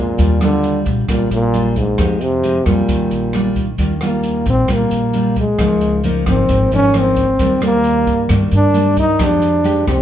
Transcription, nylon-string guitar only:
0.00 0.16 F3 soft
0.00 0.16 G#3 medium
0.00 0.17 C4 soft
0.00 0.17 D4 medium
0.18 0.37 G3 medium
0.18 0.37 D4 medium
0.18 0.37 F4 medium
0.41 1.05 G3 medium
0.41 1.05 D4 medium
0.41 1.05 F4 medium
1.09 1.96 A#2 soft
1.09 1.50 G3 soft
1.09 1.50 D4 soft
1.09 1.51 F4 soft
1.53 1.82 G3 soft
1.53 1.83 D4 soft
1.53 1.83 F4 medium
1.98 2.86 F3 soft
1.98 2.27 G#3 soft
1.98 2.27 D#4 soft
1.98 2.27 G4 soft
2.43 2.57 G#3 medium
2.43 2.57 D#4 medium
2.43 2.57 G4 medium
2.67 3.30 G3 medium
2.67 3.30 D4 soft
2.67 3.31 F4 soft
2.90 3.77 D#3 soft
3.34 3.64 G3 soft
3.34 3.64 D4 soft
3.34 3.65 F4 medium
3.78 4.67 D#3 soft
3.78 3.92 G3 soft
3.78 3.92 D4 soft
3.78 3.92 F4 soft
4.01 4.65 G3 medium
4.01 4.66 D4 medium
4.01 4.66 F4 medium
4.68 5.56 A#2 soft
4.68 5.10 G3 medium
4.68 5.10 D4 soft
4.68 5.10 F4 soft
5.14 5.43 G3 medium
5.14 5.43 D4 soft
5.14 5.43 F4 medium
5.59 6.47 C#3 soft
5.59 6.01 F3 medium
5.59 6.01 A#3 soft
5.59 6.01 D#4 medium
6.04 6.23 F3 medium
6.04 6.23 A#3 medium
6.04 6.24 D#4 medium
6.26 6.68 F3 soft
6.26 6.68 A#3 medium
6.26 6.68 D#4 medium
6.49 7.37 G#2 medium
6.72 6.91 F3 medium
6.72 6.91 A#3 soft
6.72 6.91 D#4 medium
6.94 7.24 F3 soft
6.94 7.25 A#3 soft
6.94 7.25 D#4 medium
7.39 8.27 D#3 soft
7.39 7.58 G3 soft
7.39 7.59 A#3 medium
7.39 7.59 D4 medium
7.61 8.25 G3 medium
7.61 8.26 A#3 medium
7.61 8.26 D4 medium
8.29 9.17 D#3 soft
8.29 8.71 G3 soft
8.29 8.71 A#3 soft
8.29 8.71 D4 medium
8.73 9.03 G3 soft
8.73 9.03 A#3 medium
8.73 9.04 D4 medium
9.20 10.02 F3 soft
9.20 9.61 G#3 soft
9.20 9.61 G4 medium
9.64 9.83 G#3 medium
9.64 9.84 D#4 medium
9.64 9.84 G4 medium
9.87 10.02 G#3 soft
9.87 10.02 D#4 medium
9.87 10.02 G4 medium

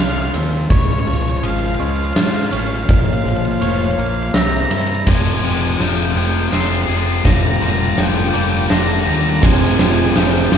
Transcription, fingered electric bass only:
0.00 0.29 C2 medium
0.34 0.65 D#2 medium
0.70 1.02 C#2 medium
1.07 1.38 C#2 medium
1.44 1.75 G#1 medium
1.80 2.11 C#2 medium
2.16 2.47 G#2 medium
2.53 2.84 A1 medium
2.89 3.20 A#1 medium
3.25 3.56 A#1 medium
3.61 3.93 F1 medium
3.98 4.29 A#1 medium
4.34 4.65 C2 medium
4.70 5.02 G2 medium
5.07 5.39 F1 medium
5.43 5.76 F1 medium
5.79 6.12 F1 medium
6.15 6.48 F1 medium
6.52 6.85 F1 medium
6.88 7.21 F1 medium
7.25 7.58 F1 medium
7.60 7.93 F1 medium
7.97 8.30 F1 medium
8.34 8.66 F1 medium
8.70 9.03 F1 medium
9.07 9.39 D#2 medium
9.43 9.75 F1 medium
9.79 10.12 F1 medium
10.16 10.48 F1 medium
10.52 10.57 F1 medium

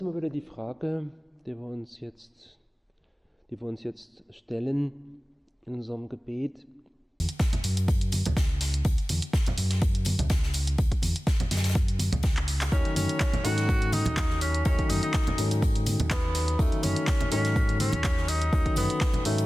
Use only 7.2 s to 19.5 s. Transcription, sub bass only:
7.64 8.22 F#2 loud
8.26 8.82 C#2 medium
8.85 8.96 C#2 medium
9.09 9.20 E2 medium
9.58 10.16 F#2 loud
10.19 10.76 C#2 medium
10.79 10.90 C#2 loud
11.03 11.14 E2 loud
11.51 12.09 F#2 loud
12.13 12.69 C#2 medium
12.72 12.83 D#2 loud
12.96 13.07 F#2 medium
13.45 14.03 G#2 loud
14.06 14.63 D#2 medium
14.66 14.77 D#2 loud
14.90 15.01 F#2 loud
15.38 15.96 G#2 loud
16.00 16.56 D#2 medium
16.59 16.70 D#2 loud
16.83 16.94 F#2 loud
17.32 17.90 G#2 loud
17.93 18.50 D#2 medium
18.53 18.64 D#2 loud
18.77 18.88 F#2 loud
19.25 19.46 G#2 loud

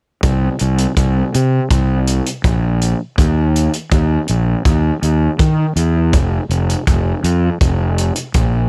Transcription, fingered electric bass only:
0.23 0.48 C2 medium
0.61 0.85 C2 medium
0.97 1.21 C2 medium
1.35 1.59 C3 medium
1.71 2.19 C2 medium
2.44 2.93 A#1 medium
3.18 3.67 D#2 medium
3.92 4.16 D#2 medium
4.29 4.54 A#1 medium
4.65 4.90 D#2 medium
5.02 5.27 D#2 medium
5.40 5.64 D#3 medium
5.76 6.15 E2 medium
6.13 6.38 F1 medium
6.49 6.74 F1 medium
6.88 7.12 F1 medium
7.24 7.48 F2 medium
7.61 8.10 F1 medium
8.35 8.69 A#1 medium

